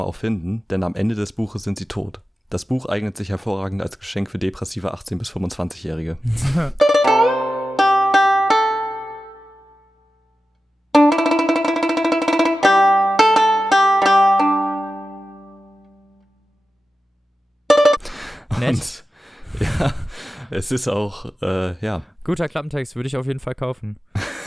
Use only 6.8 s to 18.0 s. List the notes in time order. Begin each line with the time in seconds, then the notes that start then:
6.81 D5
6.89 D5
6.94 D5
7.04 C3 A4
7.29 C5
7.79 G4
8.14 G4
8.50 A4
10.95 D4
11.12 E4
11.18 E4
11.26 E4
11.31 E4
11.39 E4
11.49 E4
11.56 E4
11.65 E4
11.76 E4
11.83 E4
11.89 E4
11.97 E4
12.04 E4
12.12 E4
12.22 E4
12.28 E4
12.33 E4
12.39 E4
12.45 E4
12.63 G3 G4
13.19 A4
13.36 A4
13.72 G4
14.02 G3 G4
14.39 D4
17.70 D5
17.77 D5
17.85 D5
17.93 D5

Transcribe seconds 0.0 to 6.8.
auch finden, denn am Ende des Buches sind sie tot. Das Buch eignet sich hervorragend als Geschenk für depressive 18- bis 25-Jährige.